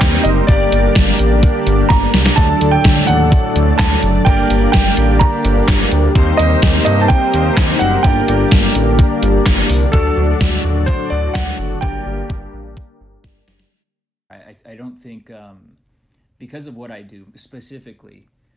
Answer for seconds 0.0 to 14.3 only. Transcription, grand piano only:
0.00 0.26 G5 loud
0.23 0.29 D#5 medium
0.47 1.38 D5 medium
1.89 2.38 A#5 loud
2.36 2.73 A5 loud
2.71 3.09 G5 loud
3.07 3.52 F#5 medium
3.78 4.27 A5 loud
4.25 4.71 G5 loud
4.72 5.22 G5 loud
5.19 5.87 A#5 loud
6.37 6.83 D#5 loud
6.85 7.03 D#5 medium
7.01 7.09 A5 medium
7.08 7.82 G5 loud
7.79 8.04 F#5 loud
8.03 9.41 G5 loud
9.92 10.90 A4 medium
10.86 11.11 C5 medium
11.10 11.35 D5 medium
11.34 11.78 F#5 loud
11.81 13.19 G5 loud

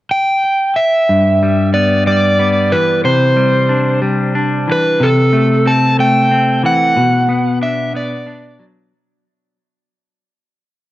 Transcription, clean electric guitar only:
1.09 2.73 G2 soft
1.43 2.06 G3 soft
1.74 2.38 B3 soft
2.07 3.05 G3 soft
2.39 3.05 B3 soft
2.72 3.72 E3 soft
3.04 4.69 C3 soft
3.37 4.01 G3 soft
3.69 4.34 D4 soft
4.02 5.01 G3 soft
4.35 5.01 D4 soft
4.67 5.01 E3 soft
5.00 6.64 C3 soft
5.33 5.98 A3 soft
5.66 6.30 C4 soft
5.99 6.97 A3 soft
6.31 6.97 C4 soft
6.63 6.97 E3 soft
6.97 8.60 B2 soft
7.29 7.93 B3 soft
7.62 8.26 D4 soft
7.94 8.92 B3 soft
8.27 8.92 D4 soft
8.59 8.92 F#3 soft

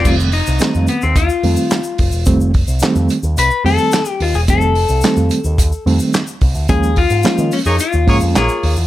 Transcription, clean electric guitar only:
0.07 0.14 F4 loud
0.33 0.89 D#4 loud
0.89 1.03 B3 medium
1.03 1.17 C4 medium
1.17 2.51 F4 loud
3.39 3.64 B4 loud
3.66 4.11 A4 loud
4.11 4.23 G4 loud
4.22 4.36 F4 medium
4.35 4.40 G#4 medium
4.50 5.83 A4 loud
6.69 6.98 G#4 loud
6.98 7.55 F4 loud
7.53 7.58 C#4 medium
7.66 7.80 D#4 medium
7.80 8.86 F4 medium

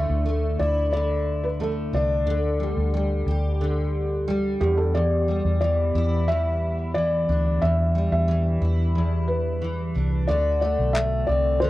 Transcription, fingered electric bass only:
0.10 0.56 D2 medium
0.60 1.90 D2 medium
1.93 2.26 C2 medium
2.26 2.73 D2 medium
2.77 3.23 D2 medium
3.27 4.56 D2 medium
4.61 5.40 E2 medium
5.45 5.91 E2 medium
5.95 7.24 E2 medium
7.29 7.59 D2 medium
7.62 8.08 E2 medium
8.12 8.58 E2 medium
8.62 9.91 E2 medium
9.96 10.26 C2 medium
10.29 10.75 D2 medium
10.79 11.25 B1 medium
11.29 11.70 C2 medium

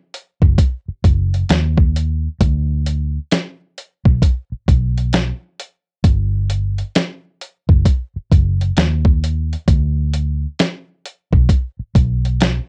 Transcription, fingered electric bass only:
0.42 0.56 F#1 medium
0.88 muted fingered electric bass stroke soft
1.04 1.43 F#1 medium
1.50 2.27 D#2 loud
2.40 3.18 D2 loud
4.06 4.20 B1 medium
4.52 muted fingered electric bass stroke soft
4.68 5.31 B1 medium
6.04 6.81 G1 loud
7.69 7.83 F#1 medium
8.16 muted fingered electric bass stroke soft
8.32 8.70 F#1 medium
8.77 9.54 D#2 loud
9.68 10.45 D2 loud
11.33 11.47 B1 medium
11.79 muted fingered electric bass stroke soft
11.95 12.58 B1 medium

